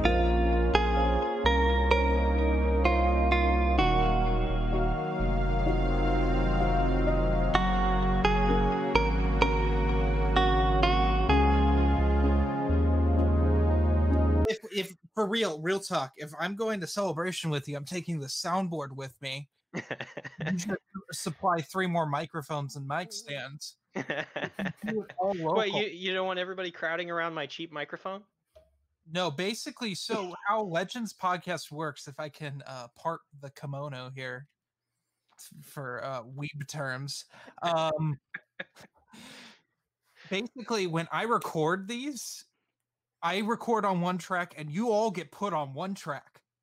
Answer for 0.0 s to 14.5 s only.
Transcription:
0.04 sub bass A#1, analog synth pad A#3 C#4 F4, grand piano A#3, clean electric guitar F4
0.73 sub bass A#1, clean electric guitar G#4
0.96 grand piano A#4 C5 C#5
1.44 sub bass C2, clean electric guitar A#4
1.90 analog synth pad D#4, grand piano A#4 C5 C#5, clean electric guitar A#4
2.84 clean electric guitar F4, grand piano A#4 C5 C#5
3.32 clean electric guitar F4
3.78 sub bass D#1, grand piano D#3, analog synth pad D#3 F#3 F5, clean electric guitar F#4
4.49 sub bass D#1
4.72 grand piano D#4 F#4 F5
5.19 sub bass F1
5.66 analog synth pad C4, grand piano D#4 F4 F#4
6.60 grand piano D#4 F4 F#4 F5
7.07 grand piano D#5
7.52 sub bass F#1, analog synth pad C#3 A#3 F#4, grand piano F#3, clean electric guitar F#4
8.24 sub bass F#1, clean electric guitar G#4
8.48 grand piano C#4 F#4 A#4
8.95 sub bass G#1, clean electric guitar A#4
9.42 grand piano C#4 F#4 A#4, clean electric guitar A#4
10.35 grand piano C#4 F#4 A#4, clean electric guitar F#4
10.83 clean electric guitar F#4
11.28 sub bass C#2, grand piano C#3, analog synth pad F3 G#3 F4, clean electric guitar G#4
11.99 sub bass C#2
12.23 grand piano C#4 F4 G#4
12.69 sub bass D#2
13.16 grand piano C#4 F4 G#4, analog synth pad D#4
14.10 grand piano C#4 F4 G#4

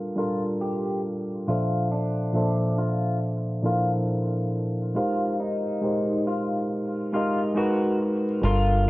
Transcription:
Already playing: reed electric piano G3 D4 F4 A4 A#4
0.15 reed electric piano G3 D4 F4 A4 A#4, clean electric guitar F4
0.61 clean electric guitar G4
1.47 reed electric piano A#2 F3 D4 A4 C5 E5, clean electric guitar F4
1.91 clean electric guitar D4
2.33 reed electric piano A#2 F3 D4 A4 C5 E5
2.78 clean electric guitar F4
3.62 reed electric piano A#2 F3 D4 E4 A4 A#4, clean electric guitar F4
3.72 reed electric piano C5
4.94 reed electric piano G#3 D#4 G4 A#4 C5, clean electric guitar F4
5.40 clean electric guitar D#4
5.81 reed electric piano G#3 D#4 G4 A#4 C5
6.27 clean electric guitar F4
7.13 reed electric piano G#3 D#4 G4 A#4 D#5, clean electric guitar F4
7.55 reed electric piano G#3 D#4 F#4 A#4 B4, clean electric guitar F#4
8.42 fingered electric bass G1, reed electric piano G3 D4 F4 A4 A#4, clean electric guitar F4

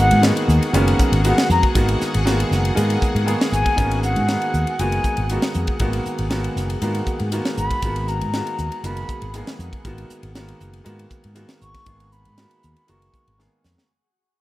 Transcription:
Already playing: fretless electric bass G#1, grand piano D#3 G#3 A#3 B3 F#4, ambient pad F#4 G#4 F#5
0.00 flute F#5
0.11 fretless electric bass G#2, ride
0.22 grand piano D#3 G#3 A#3 B3 D#4, snare, hi-hat pedal, ride
0.37 ride
0.48 fretless electric bass D#2, hi-hat pedal
0.63 ride
0.73 fretless electric bass F#1, grand piano D#3 G#3 A#3 B3 C#4, hi-hat pedal, ride
0.88 ride
0.99 kick, hi-hat pedal
1.12 fretless electric bass G#1, ride
1.24 grand piano D#3 G#3 A#3 B3 F#4, flute F#5, hi-hat pedal, ride
1.38 snare, ride
1.50 fretless electric bass F2, flute A#5, hi-hat pedal
1.63 kick, ride
1.74 fretless electric bass G#1, grand piano D#3 G#3 A#3 B3 F#4, kick, hi-hat pedal, ride
1.89 ride
2.01 muted fretless electric bass stroke, snare, hi-hat pedal
2.14 fretless electric bass G#1, ride
2.25 grand piano D#3 G#3 A#3 B3 F#4, snare, hi-hat pedal, ride
2.40 ride
2.51 fretless electric bass F#1, snare, hi-hat pedal
2.65 ride
2.75 fretless electric bass G#2, grand piano D#3 G#3 A#3 B3 G#4, hi-hat pedal, ride
2.90 ride
3.02 kick, hi-hat pedal
3.15 fretless electric bass G#2, ride
3.25 grand piano D#3 G#3 A#3 B3 G#4, hi-hat pedal, ride
3.41 snare, ride
3.52 fretless electric bass G#1, flute G#5, hi-hat pedal
3.66 kick, ride
3.76 fretless electric bass G#1, grand piano D#3 G#3 A#3 B3 C#4, kick, hi-hat pedal, ride
3.91 ride
4.03 flute F#5, hi-hat pedal
4.16 fretless electric bass G#2, ride
4.28 grand piano D#3 G#3 A#3 B3 G#4, snare, hi-hat pedal, ride
4.42 ride
4.54 fretless electric bass D#2, hi-hat pedal
4.67 ride
4.79 fretless electric bass F#1, grand piano D#3 G#3 A#3 B3 F#4, flute G#5, hi-hat pedal, ride
4.92 ride
5.04 kick, hi-hat pedal
5.17 fretless electric bass G#1, ride
5.29 grand piano D#3 G#3 A#3 B3 F#4, hi-hat pedal, ride
5.42 snare, ride
5.54 fretless electric bass F2, hi-hat pedal
5.67 kick, ride
5.79 fretless electric bass G#1, grand piano D#3 G#3 A#3 B3 F#4, kick, hi-hat pedal, ride
5.93 ride
6.06 muted fretless electric bass stroke, hi-hat pedal
6.18 fretless electric bass G#1, ride
6.30 grand piano D#3 G#3 A#3 B3 F#4, snare, hi-hat pedal, ride
6.44 ride
6.56 fretless electric bass F#1, snare, hi-hat pedal
6.70 ride
6.82 fretless electric bass G#2, grand piano D#3 G#3 A#3 B3 F#4, hi-hat pedal, ride
6.95 ride
7.06 kick, hi-hat pedal
7.20 fretless electric bass G#2, ride
7.32 grand piano D#3 G#3 A#3 B3 F#4, hi-hat pedal, ride
7.45 snare, ride
7.57 fretless electric bass G#1, flute B5, hi-hat pedal
7.71 kick, ride
7.82 fretless electric bass G#1, grand piano D#3 G#3 A#3 B3 F#4, kick, hi-hat pedal, ride
7.96 ride
8.08 flute A#5, hi-hat pedal
8.21 fretless electric bass G#2, ride
8.33 grand piano D#3 G#3 A#3 B3 F#4, snare, hi-hat pedal, ride
8.47 ride
8.58 fretless electric bass D#2, hi-hat pedal
8.72 ride
8.84 fretless electric bass F#1, grand piano D#3 G#3 A#3 B3 F#4, flute B5, hi-hat pedal, ride
8.97 ride
9.09 kick, hi-hat pedal
9.22 fretless electric bass G#1, ride
9.34 grand piano D#3 G#3 A#3 B3 G#4, hi-hat pedal, ride
9.47 snare, ride
9.59 fretless electric bass F2, hi-hat pedal
9.73 kick, ride
9.85 fretless electric bass G#1, grand piano D#3 G#3 A#3 B3 F#4, kick, hi-hat pedal, ride
9.98 ride
10.10 muted fretless electric bass stroke, hi-hat pedal
10.23 fretless electric bass G#1, ride
10.35 grand piano D#3 G#3 A#3 B3 F#4, snare, hi-hat pedal, ride
10.48 ride
10.60 fretless electric bass F#1, hi-hat pedal
10.73 ride
10.84 fretless electric bass G#2, grand piano D#3 G#3 A#3 B3 F#4, hi-hat pedal, ride
10.99 ride
11.10 kick, hi-hat pedal
11.24 fretless electric bass G#2, ride
11.35 grand piano D#3 G#3 A#3 B3 F#4, hi-hat pedal, ride
11.49 snare, ride
11.61 fretless electric bass G#1, flute C#6, hi-hat pedal
11.74 kick, snare, ride
11.86 fretless electric bass G#1, grand piano D#3 G#3 A#3 B3 G#4, kick, hi-hat pedal, ride
12.00 ride
12.12 flute B5, hi-hat pedal
12.25 fretless electric bass G#2, ride
12.37 grand piano D#3 G#3 A#3 B3 F#4, snare, hi-hat pedal, ride
12.51 ride
12.63 fretless electric bass D#2, hi-hat pedal
12.76 ride
12.87 fretless electric bass F#1, grand piano D#3 G#3 A#3 B3 F#4, flute C#6, hi-hat pedal, ride
13.02 ride
13.14 kick, hi-hat pedal
13.28 fretless electric bass G#1, ride
13.38 grand piano D#3 G#3 A#3 B3 G#4, snare, hi-hat pedal
13.64 fretless electric bass F2, snare, hi-hat pedal
13.78 snare

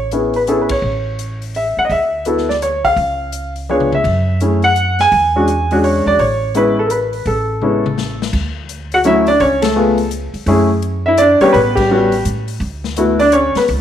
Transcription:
Already playing: upright bass A1
0.11 grand piano B3 C#4 E4 G#4, closed hi-hat
0.34 grand piano B4, open hi-hat
0.47 grand piano B3 C#4 E4 G#4 A4, closed hi-hat
0.61 grand piano B4
0.69 grand piano C#5, kick, ride
0.82 upright bass A1
1.19 closed hi-hat
1.42 open hi-hat
1.55 grand piano E5, open hi-hat
1.77 grand piano F#5, muted upright bass stroke
1.85 grand piano D#5
1.89 upright bass D2, grand piano E5, open hi-hat
2.25 grand piano B3 E4 F#4 A4, closed hi-hat
2.38 snare
2.49 grand piano D5, snare
2.62 grand piano C#5, closed hi-hat
2.85 grand piano F5, kick, open hi-hat
2.96 upright bass C#2, open hi-hat
3.32 closed hi-hat
3.56 open hi-hat
3.69 grand piano B3 D4 F4 G#4 C#5, high tom
3.80 mid tom
3.92 grand piano E5, mid tom
4.04 upright bass F#2, kick, crash
4.40 grand piano A3 C#4 E4 G#4, closed hi-hat
4.62 grand piano F#5, open hi-hat
4.76 closed hi-hat
4.99 grand piano G#5, snare, open hi-hat
5.12 upright bass E2, open hi-hat
5.36 grand piano G#3 C#4 D4 F#4
5.48 closed hi-hat
5.71 grand piano G#3 C#4 D4 F#4, open hi-hat
5.84 grand piano C#5, open hi-hat
6.06 upright bass E2, grand piano D5
6.19 upright bass A1, grand piano C#5, open hi-hat
6.55 grand piano G#3 B3 C#4 E4 B4, closed hi-hat
6.79 grand piano A4
6.86 grand piano A#4, closed hi-hat
6.91 grand piano B4
7.13 open hi-hat
7.26 upright bass A1, grand piano A4, open hi-hat
7.61 grand piano G#3 B3 C#4 E4, mid tom
7.86 mid tom
7.98 snare
8.22 snare
8.33 upright bass D2, kick, crash
8.69 closed hi-hat
8.92 grand piano F#4 F#5, open hi-hat
9.04 grand piano F#3 A3 C#4 E4 E5, closed hi-hat
9.27 grand piano D4 D5, open hi-hat
9.40 upright bass C#2, grand piano C#4 C#5, open hi-hat
9.62 grand piano A3 A4, snare, ride
9.76 grand piano A3 B3 F4 G#4
9.98 open hi-hat
10.11 closed hi-hat
10.34 muted upright bass stroke, open hi-hat
10.46 upright bass F#2, grand piano A3 C#4 E4 G#4, open hi-hat
10.82 closed hi-hat
11.06 grand piano E4 E5
11.18 grand piano D4 D5, closed hi-hat
11.41 grand piano G3 B3 C#4 G4 C#5, muted upright bass stroke, open hi-hat
11.53 upright bass A1, grand piano B4, open hi-hat
11.57 grand piano B3
11.75 grand piano G3 G4, kick, crash
11.91 grand piano G3 B3 C#4 F#4
12.12 open hi-hat
12.25 upright bass A2, closed hi-hat
12.48 open hi-hat
12.60 upright bass D2, open hi-hat
12.84 snare
12.96 grand piano A3 B3 E4 F#4, closed hi-hat
13.19 grand piano D4 D5, open hi-hat
13.32 grand piano C#4 C#5, closed hi-hat
13.55 grand piano B3 B4, muted upright bass stroke, snare, open hi-hat
13.68 upright bass C#2, open hi-hat

